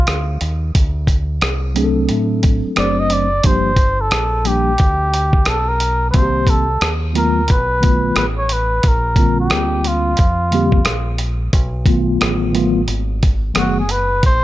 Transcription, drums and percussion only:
0.07 cross-stick, closed hi-hat
0.41 closed hi-hat
0.75 kick, closed hi-hat
1.07 kick, closed hi-hat
1.41 cross-stick, closed hi-hat
1.76 closed hi-hat
2.09 closed hi-hat
2.43 kick, closed hi-hat
2.76 cross-stick, closed hi-hat
3.10 closed hi-hat
3.43 kick, closed hi-hat
3.76 kick, closed hi-hat
4.11 cross-stick, closed hi-hat
4.45 closed hi-hat
4.78 kick, closed hi-hat
5.14 closed hi-hat
5.33 kick
5.45 cross-stick, closed hi-hat
5.80 closed hi-hat
6.14 kick, closed hi-hat
6.47 kick, closed hi-hat
6.81 cross-stick, closed hi-hat
7.15 closed hi-hat
7.48 kick, closed hi-hat
7.83 kick, closed hi-hat
8.16 cross-stick, closed hi-hat
8.49 closed hi-hat
8.83 kick, closed hi-hat
9.16 kick, closed hi-hat
9.50 cross-stick, closed hi-hat
9.84 closed hi-hat
10.17 kick, closed hi-hat
10.52 closed hi-hat
10.72 kick
10.85 cross-stick, closed hi-hat
11.18 closed hi-hat
11.53 kick, closed hi-hat
11.86 kick, closed hi-hat
12.21 cross-stick, closed hi-hat
12.55 closed hi-hat
12.88 closed hi-hat
13.23 kick, closed hi-hat
13.55 cross-stick, closed hi-hat
13.89 closed hi-hat
14.23 kick, closed hi-hat

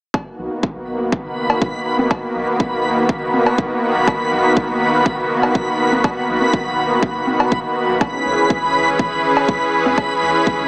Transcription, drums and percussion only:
0.14 kick, cowbell
0.63 kick
1.12 kick
1.50 cowbell
1.62 kick
1.99 high conga
2.11 kick, cowbell
2.60 kick
3.09 kick
3.34 high conga
3.46 cowbell
3.58 kick
4.08 kick, cowbell
4.57 kick
5.06 kick
5.43 cowbell
5.55 kick
5.92 high conga
6.04 kick, cowbell
6.42 high conga
6.53 kick
7.03 kick
7.27 high conga
7.40 cowbell
7.52 kick
8.01 kick, cowbell
8.50 kick
8.99 kick
9.37 cowbell
9.49 kick
9.86 high conga
9.98 kick, cowbell
10.47 kick

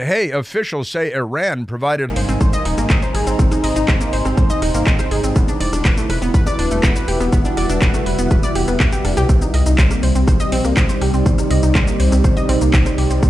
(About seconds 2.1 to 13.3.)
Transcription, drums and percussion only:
2.16 open hi-hat
2.28 shaker
2.41 kick, cross-stick, shaker
2.53 shaker
2.65 open hi-hat
2.78 cross-stick, shaker
2.90 kick, clap, shaker
3.02 shaker
3.15 cross-stick, open hi-hat
3.27 shaker
3.39 kick, shaker
3.52 cross-stick, shaker
3.64 open hi-hat
3.76 shaker
3.88 kick, cross-stick, clap, shaker
4.01 shaker
4.13 open hi-hat
4.25 cross-stick, shaker
4.37 kick, shaker
4.50 shaker
4.62 cross-stick, open hi-hat
4.74 shaker
4.87 kick, clap, shaker
4.99 cross-stick, shaker
5.11 open hi-hat
5.24 shaker
5.36 kick, cross-stick, shaker
5.48 shaker
5.60 open hi-hat
5.73 cross-stick, shaker
5.85 kick, clap, shaker
5.97 shaker
6.10 cross-stick, open hi-hat
6.22 shaker
6.34 kick, shaker
6.47 cross-stick, shaker
6.59 open hi-hat
6.71 shaker
6.83 kick, cross-stick, clap, shaker
6.96 shaker
7.08 open hi-hat
7.20 cross-stick, shaker
7.33 kick, shaker
7.45 shaker
7.57 cross-stick, open hi-hat
7.70 shaker
7.82 kick, clap, shaker
7.94 cross-stick, shaker
8.06 open hi-hat
8.19 shaker
8.31 kick, cross-stick, shaker
8.43 shaker
8.55 open hi-hat
8.68 cross-stick, shaker
8.80 kick, clap, shaker
8.92 shaker
9.05 cross-stick, open hi-hat
9.17 shaker
9.29 kick, shaker
9.42 shaker
9.54 cross-stick, open hi-hat
9.66 shaker
9.78 kick, clap, shaker
9.91 cross-stick, shaker
10.03 open hi-hat
10.15 shaker
10.28 kick, cross-stick, shaker
10.40 shaker
10.52 open hi-hat
10.65 cross-stick, shaker
10.77 kick, clap, shaker
10.89 shaker
11.01 cross-stick, open hi-hat
11.14 shaker
11.26 kick, shaker
11.38 cross-stick, shaker
11.51 open hi-hat
11.63 shaker
11.75 kick, cross-stick, clap, shaker
11.87 shaker
12.00 open hi-hat
12.12 cross-stick, shaker
12.24 kick, shaker
12.37 shaker
12.49 cross-stick, open hi-hat
12.61 shaker
12.73 kick, clap, shaker
12.86 cross-stick, shaker
12.98 open hi-hat
13.11 shaker
13.23 kick, cross-stick, shaker

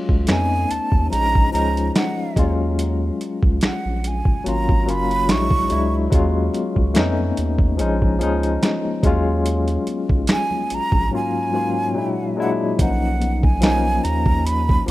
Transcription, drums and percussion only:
0.09 kick
0.27 finger snap, snare, closed hi-hat
0.71 closed hi-hat
0.92 kick
1.13 closed hi-hat
1.35 kick
1.55 closed hi-hat
1.77 closed hi-hat
1.96 finger snap, snare, closed hi-hat
2.36 kick, closed hi-hat
2.79 closed hi-hat
3.21 closed hi-hat
3.43 kick
3.61 finger snap, snare, closed hi-hat
4.04 closed hi-hat
4.25 kick
4.46 closed hi-hat
4.69 kick
4.89 closed hi-hat
5.11 closed hi-hat
5.29 finger snap, snare, closed hi-hat
5.50 kick
5.70 closed hi-hat
6.12 kick, closed hi-hat
6.54 closed hi-hat, muted conga, high conga
6.76 kick
6.95 finger snap, snare, closed hi-hat
7.17 high conga, low conga
7.36 closed hi-hat, muted conga
7.59 kick, low conga
7.79 closed hi-hat, muted conga
8.02 kick
8.19 closed hi-hat, muted conga, high conga
8.43 closed hi-hat
8.62 finger snap, snare, closed hi-hat, high conga
8.85 high conga
9.03 kick, closed hi-hat, muted conga, low conga
9.46 closed hi-hat, muted conga
9.68 closed hi-hat
9.87 closed hi-hat, high conga
10.09 kick
10.27 finger snap, snare, closed hi-hat, muted conga
10.51 high conga, low conga
10.70 closed hi-hat, muted conga
10.92 kick, low conga
12.79 kick, closed hi-hat, muted conga
13.20 closed hi-hat, high conga
13.43 kick
13.62 finger snap, snare, closed hi-hat, muted conga
13.84 high conga
14.03 closed hi-hat, muted conga
14.26 kick, low conga
14.47 closed hi-hat
14.69 kick
14.86 muted conga, high conga

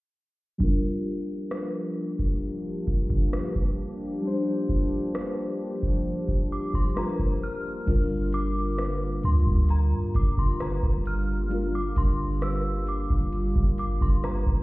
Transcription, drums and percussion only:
0.60 kick
1.51 cross-stick
2.19 kick
2.87 kick
3.10 kick
3.33 cross-stick
3.56 kick
4.69 kick
5.15 cross-stick
5.83 kick
6.28 kick
6.74 kick
6.97 cross-stick
7.19 kick
7.87 kick, closed hi-hat, crash
8.33 closed hi-hat
8.78 cross-stick, closed hi-hat
9.23 closed hi-hat
9.46 kick
9.69 closed hi-hat
10.14 kick, closed hi-hat
10.37 kick
10.60 cross-stick, closed hi-hat
10.83 kick
11.06 closed hi-hat
11.51 closed hi-hat
11.96 kick, closed hi-hat
12.42 cross-stick, closed hi-hat
12.87 closed hi-hat
13.10 kick
13.32 closed hi-hat
13.55 kick
13.78 closed hi-hat
14.01 kick
14.23 cross-stick, closed hi-hat
14.46 kick

